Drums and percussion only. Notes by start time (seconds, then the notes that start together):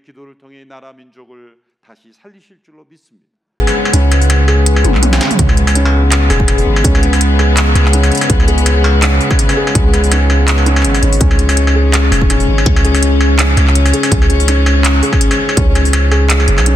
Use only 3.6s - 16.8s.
3.67 open hi-hat, struck metal
3.85 struck metal
3.94 closed hi-hat
4.12 closed hi-hat, struck metal
4.22 open hi-hat
4.30 closed hi-hat, struck metal
4.48 struck metal
4.66 closed hi-hat
4.76 struck metal
4.84 closed hi-hat, high tom
4.95 clap
5.03 closed hi-hat, mid tom
5.13 snare, open hi-hat, struck metal
5.21 snare, closed hi-hat
5.31 mid tom, open hi-hat
5.39 kick, closed hi-hat
5.49 struck metal
5.57 closed hi-hat
5.67 open hi-hat, struck metal
5.75 closed hi-hat
5.85 struck metal
6.12 clap, closed hi-hat, struck metal
6.30 open hi-hat, struck metal
6.40 kick
6.48 closed hi-hat, struck metal
6.58 open hi-hat
6.76 struck metal
6.84 kick, closed hi-hat
6.95 struck metal
7.03 closed hi-hat
7.13 open hi-hat, struck metal
7.21 closed hi-hat
7.39 struck metal
7.57 clap, closed hi-hat, struck metal
7.75 closed hi-hat, struck metal
7.85 clap
7.93 closed hi-hat
8.03 open hi-hat, struck metal
8.12 closed hi-hat
8.15 closed hi-hat
8.17 closed hi-hat, open hi-hat, struck metal
8.30 kick, closed hi-hat
8.40 struck metal
8.48 closed hi-hat
8.58 open hi-hat
8.66 closed hi-hat, struck metal
8.84 struck metal
9.02 clap, closed hi-hat, struck metal
9.21 open hi-hat
9.31 kick, struck metal
9.39 closed hi-hat
9.49 open hi-hat, struck metal
9.67 struck metal
9.75 kick, closed hi-hat
9.94 closed hi-hat, struck metal
10.04 open hi-hat
10.12 closed hi-hat, struck metal
10.30 struck metal
10.48 clap, closed hi-hat
10.58 struck metal
10.66 closed hi-hat
10.76 clap, struck metal
10.85 closed hi-hat
10.95 open hi-hat, struck metal
11.03 closed hi-hat
11.13 open hi-hat
11.21 kick, closed hi-hat
11.31 struck metal
11.39 closed hi-hat
11.49 open hi-hat, struck metal
11.57 closed hi-hat
11.67 struck metal
11.94 clap, closed hi-hat, struck metal
12.12 open hi-hat, struck metal
12.22 kick
12.30 closed hi-hat, struck metal
12.40 open hi-hat
12.58 struck metal
12.66 kick, closed hi-hat
12.76 struck metal
12.85 closed hi-hat
12.95 open hi-hat, struck metal
13.03 closed hi-hat
13.21 struck metal
13.39 clap, closed hi-hat, struck metal
13.57 closed hi-hat, struck metal
13.67 clap
13.75 closed hi-hat
13.86 open hi-hat, struck metal
13.93 closed hi-hat
14.03 open hi-hat, struck metal
14.12 kick, closed hi-hat
14.22 struck metal
14.30 closed hi-hat
14.40 open hi-hat
14.48 closed hi-hat, struck metal
14.66 struck metal
14.85 clap, closed hi-hat, struck metal
15.03 open hi-hat
15.13 kick, struck metal
15.21 closed hi-hat
15.31 open hi-hat, struck metal
15.49 struck metal
15.57 kick, closed hi-hat
15.75 closed hi-hat, struck metal
15.85 open hi-hat
15.93 closed hi-hat, struck metal
16.12 struck metal
16.30 clap, closed hi-hat
16.40 struck metal
16.48 closed hi-hat
16.58 clap, struck metal
16.66 closed hi-hat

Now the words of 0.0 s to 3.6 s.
기도를 통해 나라 민족을 다시 살리실 줄로 믿습니다.